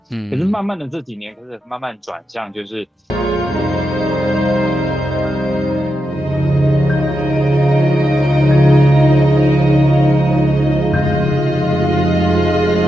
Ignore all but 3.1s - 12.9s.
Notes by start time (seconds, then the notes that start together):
Already playing: A#1 F2 A#2 G#3 F4 G#4 C#5 F5 A#5 G6
3.55 C2 C3 G3 D#4 G4 C5 D#5
5.25 F6
6.06 C#2 C#3 F3 G#3 D#4 G#4 C#5 D#5 F5
6.89 G6 D7
8.51 G#6
9.59 C#7
10.92 F1 F2 C3 F3 G#3 D#4 F4 G#4 D#5 F6 F#6 G6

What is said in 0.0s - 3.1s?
嗯，可是慢慢的这几年开始慢慢转向，就是，